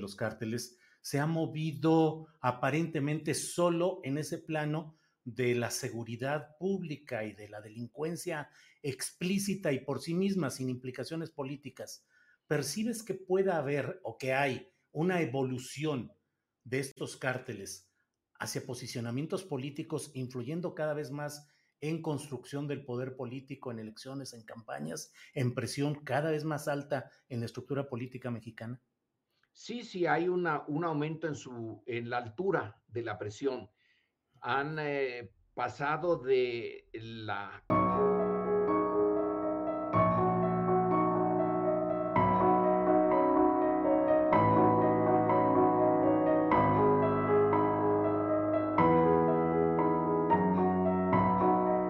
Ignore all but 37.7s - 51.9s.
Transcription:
37.70 B1 C#6
37.95 G#4
38.19 E5
38.45 G#4
38.68 D#4 C#6
38.93 G#4
39.17 E5
39.42 D#5
39.67 E5
39.93 A#1 C#6
40.18 F#4
40.43 E5
40.68 F#4
40.91 D#4 C#6
41.15 F#4
41.39 E5
41.65 D#5
41.90 E5
42.15 B1 B5
42.40 D#4 F#4
42.63 D#5
42.87 D#4 F#4
43.11 C#4 B5
43.36 D#4 F#4
43.61 D#5
43.84 D#4 C#5
44.08 D#5
44.32 A1 B5
44.56 D#4 F#4
44.81 D#5
45.06 D#4 F#4
45.29 C#4 B5
45.55 D#4 F#4
45.79 D#5
46.03 D#4 C#5
46.26 D#5
46.51 G#1 B5
46.76 G#4
47.02 E5
47.27 G#4
47.53 D#4 B5
47.79 G#4
48.04 E5
48.29 D#5
48.53 E5
48.78 E2 B5
49.03 G#4
49.28 E5
49.52 G#4
49.78 D#4 B5
50.04 G#4
50.30 F#2 A#5
50.57 F#4
50.85 E5
51.12 B1 B5
51.40 D#4 F#4
51.66 D#5

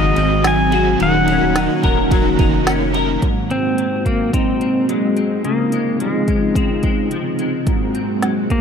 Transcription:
Already playing: F#1 G#2 D#3 F#3 G#3 C4 F#4 G#4 D#5
0.16 G#1 C4, ride
0.44 F#3 G#5, snare, ride, tambourine
0.71 C4 F#4 G#4, ride
0.76 F#3
0.98 D#1 D#3 F#3 A#3 C#4 D#4, ride
1.02 C#4 D#4 A#4 F#5
1.28 C#4, ride
1.42 D#1
1.56 D#4, snare, ride, tambourine
1.83 D#1 A#4, kick, ride
2.10 F#3 C#4 D#4, kick, ride
2.15 A#4
2.39 F1 D#4, kick, ride
2.67 C#4, snare, ride, tambourine
2.93 D#4 A#4, ride
2.98 C#4
3.22 G#2 G#3 A#3 C4 F#4, kick, closed hi-hat
3.50 C4, closed hi-hat
3.78 F#3, closed hi-hat
4.06 A#3 C4, kick, closed hi-hat
4.33 C4 D#4, kick, closed hi-hat
4.61 C4, closed hi-hat
4.89 F#3 G#3, closed hi-hat
5.17 C4, closed hi-hat
5.44 C#3 A#3 D#4 F4, closed hi-hat
5.72 G#3, closed hi-hat
6.00 F3 G#3, closed hi-hat
6.28 G#3, kick, closed hi-hat
6.55 C4, kick, closed hi-hat
6.83 G#3, kick, closed hi-hat
7.11 F3, closed hi-hat
7.39 G#3, closed hi-hat
7.66 G#2 G#3 A#3 F#4, kick, closed hi-hat
7.95 C4, closed hi-hat
8.22 F#3, snare, closed hi-hat
8.50 A#3 C4, kick, closed hi-hat

